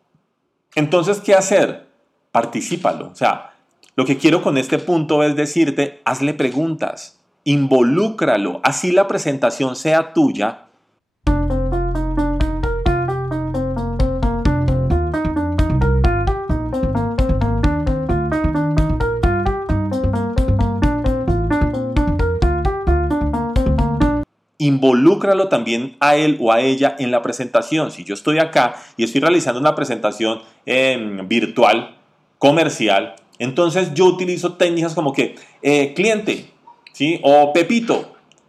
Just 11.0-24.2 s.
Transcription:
11.27 12.83 F1 medium
11.27 11.42 D4 medium
11.27 kick medium
11.27 closed hi-hat medium
11.50 11.65 C4 medium
11.50 closed hi-hat soft
11.72 11.87 F4 medium
11.72 closed hi-hat soft
11.95 12.10 D#4 medium
11.95 closed hi-hat medium
12.17 12.33 D4 medium
12.17 closed hi-hat medium
12.40 12.55 D#4 medium
12.40 kick medium
12.40 closed hi-hat medium
12.63 12.78 A#4 medium
12.63 kick medium
12.63 closed hi-hat soft
12.86 14.42 F1 medium
12.86 13.01 F4 medium
12.86 kick medium
12.86 closed hi-hat medium
13.08 13.24 G4 medium
13.08 closed hi-hat soft
13.31 13.46 D#4 medium
13.31 closed hi-hat soft
13.54 13.69 C4 medium
13.54 closed hi-hat medium
13.76 13.92 A#3 medium
13.76 closed hi-hat soft
13.99 14.15 C4 medium
13.99 kick medium
13.99 closed hi-hat medium
14.22 14.38 A#3 medium
14.22 kick medium
14.22 closed hi-hat soft
14.45 14.85 F1 medium
14.45 14.61 D4 medium
14.45 kick medium
14.45 closed hi-hat medium
14.68 14.83 C4 medium
14.68 kick medium
14.68 closed hi-hat soft
14.90 15.10 D#2 medium
14.90 15.06 F4 medium
14.90 closed hi-hat soft
15.13 15.29 D#4 medium
15.13 closed hi-hat medium
15.25 15.65 F2 medium
15.36 15.52 D4 medium
15.36 closed hi-hat soft
15.58 15.74 D#4 medium
15.58 kick medium
15.58 closed hi-hat medium
15.70 16.00 C2 medium
15.81 15.97 A#4 medium
15.81 kick medium
15.81 closed hi-hat soft
16.04 16.25 G#1 medium
16.04 16.20 F4 medium
16.04 kick medium
16.04 closed hi-hat medium
16.27 16.43 G4 medium
16.27 kick medium
16.27 closed hi-hat medium
16.49 16.70 A#1 medium
16.49 16.65 D#4 medium
16.49 closed hi-hat soft
16.73 16.88 C4 medium
16.73 closed hi-hat medium
16.83 17.04 G#1 medium
16.95 17.10 A#3 medium
16.95 closed hi-hat soft
17.18 17.34 C4 medium
17.18 kick medium
17.18 closed hi-hat medium
17.29 17.59 G#1 medium
17.41 17.57 A#3 medium
17.41 kick medium
17.41 closed hi-hat soft
17.63 18.04 D#2 medium
17.63 17.79 D4 medium
17.63 kick medium
17.63 closed hi-hat medium
17.86 18.02 C4 medium
17.86 kick medium
17.86 closed hi-hat medium
18.09 18.29 D2 medium
18.09 18.24 F4 medium
18.09 closed hi-hat soft
18.32 18.47 D#4 medium
18.32 closed hi-hat medium
18.44 18.84 D#3 medium
18.54 18.70 D4 medium
18.54 closed hi-hat soft
18.77 18.92 D#4 medium
18.77 kick medium
18.77 closed hi-hat medium
18.89 19.19 A#1 medium
19.00 19.16 A#4 medium
19.00 kick medium
19.00 closed hi-hat soft
19.23 19.43 G2 medium
19.23 19.39 F4 medium
19.23 kick medium
19.23 closed hi-hat medium
19.45 19.61 G4 medium
19.45 kick medium
19.45 closed hi-hat medium
19.69 19.89 G2 medium
19.69 19.84 D#4 medium
19.69 closed hi-hat soft
19.91 20.07 C4 medium
19.91 closed hi-hat medium
20.03 20.23 G2 medium
20.13 20.29 A#3 medium
20.13 closed hi-hat medium
20.36 20.52 C4 medium
20.36 kick medium
20.36 closed hi-hat medium
20.48 20.78 G2 medium
20.59 20.75 A#3 medium
20.59 kick medium
20.59 closed hi-hat soft
20.82 21.23 A#1 medium
20.82 20.98 D4 medium
20.82 kick medium
20.82 closed hi-hat medium
21.04 21.20 C4 medium
21.04 kick medium
21.04 closed hi-hat medium
21.28 21.48 A1 medium
21.28 21.43 F4 medium
21.28 closed hi-hat medium
21.50 21.66 D4 medium
21.50 closed hi-hat medium
21.61 22.02 A#2 medium
21.73 21.89 C4 medium
21.73 closed hi-hat soft
21.96 22.12 D4 medium
21.96 kick medium
21.96 closed hi-hat medium
22.07 22.37 F2 medium
22.19 22.35 A#4 medium
22.19 kick medium
22.19 closed hi-hat soft
22.42 22.62 D2 medium
22.42 22.57 F4 medium
22.42 kick medium
22.42 closed hi-hat medium
22.65 22.80 G4 medium
22.65 kick medium
22.65 closed hi-hat soft
22.87 23.07 D2 medium
22.87 23.03 F4 medium
22.87 closed hi-hat soft
23.10 23.26 D4 medium
23.10 closed hi-hat medium
23.21 23.41 D2 medium
23.33 23.49 A#3 medium
23.33 closed hi-hat soft
23.56 23.71 C4 medium
23.56 kick medium
23.56 closed hi-hat medium
23.66 23.96 D2 medium
23.78 23.94 A#3 medium
23.78 kick medium
23.78 closed hi-hat medium
24.00 24.23 A#1 medium
24.00 24.16 D4 medium
24.00 kick medium
24.00 closed hi-hat medium

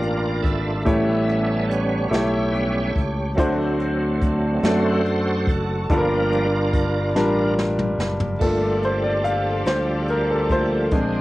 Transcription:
0.00 0.41 A1 medium
0.00 0.89 G2 medium
0.00 0.89 A#3 medium
0.00 0.84 D4 soft
0.00 0.83 F4 soft
0.00 0.89 F4 medium
0.00 0.85 G4 medium
0.00 0.47 A#4 medium
0.00 0.89 D5 medium
0.00 closed hi-hat soft
0.42 0.83 G#1 medium
0.42 1.73 A4 medium
0.42 1.66 E5 medium
0.42 kick medium
0.42 closed hi-hat medium
0.85 2.09 A1 medium
0.85 2.08 A2 medium
0.85 2.08 G3 soft
0.85 2.03 A3 medium
0.85 2.09 B3 soft
0.85 2.09 C#4 soft
0.85 2.03 E4 medium
0.85 2.03 G4 medium
0.85 2.04 C#5 medium
0.85 kick loud
0.85 closed hi-hat medium
1.29 closed hi-hat soft
1.69 2.07 C#5 medium
1.69 closed hi-hat medium
2.08 2.92 B1 medium
2.08 3.29 A3 medium
2.08 3.29 E4 soft
2.08 3.33 G4 medium
2.08 3.29 G4 medium
2.08 3.32 C#5 medium
2.08 3.01 E5 medium
2.12 3.30 C#5 medium
2.12 snare medium
2.12 closed hi-hat medium
2.52 2.91 G3 soft
2.52 2.91 B3 soft
2.52 2.92 C#4 medium
2.52 closed hi-hat soft
2.96 3.35 C#2 medium
2.96 kick medium
2.96 closed hi-hat medium
3.35 4.60 D2 medium
3.35 4.60 D3 medium
3.35 4.62 F#3 soft
3.35 4.62 A3 soft
3.35 4.55 A3 medium
3.35 4.63 C4 medium
3.35 4.56 D4 medium
3.35 4.56 F#4 medium
3.35 kick loud
3.35 closed hi-hat medium
3.39 4.56 C5 medium
3.80 closed hi-hat soft
4.22 kick medium
4.22 closed hi-hat medium
4.63 5.49 F#2 medium
4.63 5.02 F#3 soft
4.63 5.81 A3 medium
4.63 5.02 A3 soft
4.63 5.02 C4 soft
4.63 5.81 D4 medium
4.63 5.81 F#4 medium
4.63 5.86 F#4 medium
4.63 5.47 A4 medium
4.63 5.51 C5 medium
4.63 5.82 D5 medium
4.63 snare medium
4.63 closed hi-hat medium
5.06 closed hi-hat soft
5.47 5.86 F#1 medium
5.47 5.91 A4 medium
5.47 kick medium
5.47 closed hi-hat medium
5.90 7.15 G1 loud
5.90 7.12 G2 medium
5.90 6.46 F3 soft
5.90 7.07 G3 medium
5.90 6.47 G3 soft
5.90 6.47 A#3 medium
5.90 7.07 D4 medium
5.90 7.55 D4 medium
5.90 7.07 F4 medium
5.90 7.54 F4 medium
5.90 5.97 A4 medium
5.90 7.54 A#4 medium
5.90 kick loud
5.90 closed hi-hat medium
5.98 7.11 A#4 medium
6.32 closed hi-hat soft
6.73 kick medium
6.73 closed hi-hat medium
7.15 7.95 A1 medium
7.15 8.33 G3 medium
7.15 8.33 D4 medium
7.15 8.33 F4 medium
7.15 8.33 A#4 medium
7.15 snare medium
7.59 snare medium
7.79 mid tom medium
7.98 8.37 F#1 medium
7.98 snare medium
8.20 floor tom medium
8.39 9.63 G1 medium
8.39 11.21 F3 medium
8.39 10.87 G3 soft
8.39 8.47 A3 soft
8.39 10.50 A3 soft
8.39 10.51 A#3 soft
8.39 10.87 F4 soft
8.39 10.90 F4 medium
8.39 10.51 F4 soft
8.39 10.90 G4 medium
8.39 10.87 A4 medium
8.39 8.84 A4 medium
8.39 10.90 A4 medium
8.39 kick loud
8.39 crash medium
8.45 10.90 D4 soft
8.83 9.05 C5 medium
8.83 closed hi-hat soft
9.04 9.25 D5 medium
9.24 9.68 F5 medium
9.24 closed hi-hat medium
9.66 10.88 D2 medium
9.66 10.10 C5 medium
9.66 snare medium
9.66 closed hi-hat medium
10.08 10.31 A#4 medium
10.08 closed hi-hat soft
10.30 10.51 A4 medium
10.50 10.89 A3 soft
10.50 10.89 A#3 soft
10.50 10.89 F4 soft
10.50 11.21 C5 medium
10.50 kick medium
10.50 closed hi-hat soft
10.91 11.21 A#1 medium
10.91 11.21 G#3 soft
10.91 11.21 A#3 medium
10.91 11.21 C4 medium
10.91 11.21 C4 soft
10.91 10.99 C#4 soft
10.91 11.21 D4 medium
10.91 11.21 G#4 medium
10.91 11.21 G#4 soft
10.91 11.21 C5 medium
10.91 kick loud
10.91 closed hi-hat medium
10.99 11.21 D4 soft

